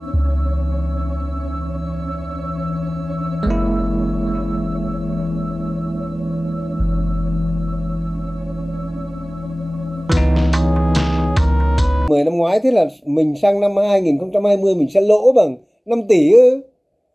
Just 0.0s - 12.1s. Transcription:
Already playing: E3 B3 C#4 D#4 C#5 E6
0.13 C#2
3.43 F#1 G#3
3.47 A#3 E4
6.79 F#1
10.09 C#2 E3 B3 C#5, kick, closed hi-hat, darbuka tek
10.17 D#4
10.35 snare, darbuka tek
10.53 G#4, closed hi-hat, darbuka tek
10.76 darbuka tek
10.95 snare, closed hi-hat, darbuka tek
11.18 darbuka tek
11.36 C#2 A#4, kick, closed hi-hat, darbuka tek
11.60 darbuka tek
11.78 B4, kick, closed hi-hat, darbuka tek
12.02 darbuka tek

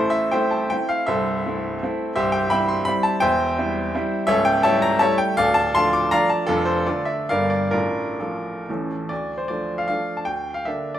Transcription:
Already playing: A1 A2 E4 A4 C5
0.10 E5
0.31 A3 C4 E4 C5 E5 G5
0.51 A5
0.70 A3 C4 E4 G5
0.89 F5
1.07 C1 C2 A4 C5 E5
1.46 A3 C4 E4
1.83 A3 C4 E4
2.16 C1 C2 G4 C5 E5
2.32 G5
2.50 G3 C4 E4 E5 G5 B5
2.68 C6
2.85 G3 C4 E4 B5
3.03 A5
3.20 E1 E2 C5 E5 G5
3.58 G3 C4 E4
3.95 G3 C4 E4
4.27 C#1 C#2 A4 C#5 E5
4.45 G5
4.63 G3 A3 E4 C#5 E5 A5
4.82 A#5
4.99 G3 A3 E4 C#5 E5 A5
5.18 G5
5.37 D1 D2 A4 D5 F5
5.54 A5
5.75 F3 A3 D4 F5 A5 C6
5.93 D6
6.11 F3 A3 D4 D5 F5 A#5
6.30 A5
6.47 F1 F2 D4 F4 A4
6.65 C5
6.87 D3 A3 D4 F4 A4 D5
7.05 E5
7.29 G1 G2 D3 A#3 D4 A#4 D5 F5
7.50 D5
7.71 A1 A2 D4 F4 A#4
8.20 F3 A3 D4 F4 A4
8.69 A1 A2 E3 A3 C#4
9.09 D2 D5
9.38 C5
9.48 F3 A3 D4 D5
9.78 F5
9.88 F3 A3 D4 F5
10.17 A5
10.25 D2 G5
10.54 F5
10.65 D3 A#3 D4 E5
10.95 D5

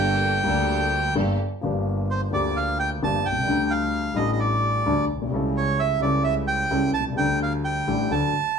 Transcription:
Already playing: G1 G2 G3 A#3 D4 G4 A4 G5
0.44 D2 D3 G3 A#3 D4 G4 A4
0.48 A4
1.15 G1 G2 G3 A#3 D4 G4 A4
1.61 G1 G2 F3 A#3 D4
1.65 G4
2.11 C5
2.31 D2 D3 F3 A#3 D4 G4 D5
2.57 F5
2.79 G5
3.02 G1 G2 F3 A#3 D4 G4 A5
3.26 C2 G5
3.32 B1
3.38 C2
3.43 C#2 G3
3.47 D2 D3 A3 D4 A4
3.71 F5
4.14 A1 A2 G3 A3 D4 A4 D#5
4.33 D#5
4.40 D5
4.85 D2 D3 G3 A3 D4 A4
5.09 B1
5.16 A#1
5.22 B1
5.27 C2
5.31 C#2 C#3 G3 C#4 E4
5.35 A4
5.57 C#5
5.80 E5
6.00 C#2 C#3 G3 C#4 E4 D5
6.05 A4
6.24 E5
6.47 G5
6.70 C#2 C#3 G3 C#4 E4 A4
6.93 C2 A5
7.00 B1
7.06 C2
7.12 C#2 D2 G3
7.17 D2 D3 A3 D4 A4 G5
7.43 F5
7.65 G5
7.87 A1 A2 G3 A3 D4 A4
8.10 D2 D3 F#3 A3 D4 A4 A5

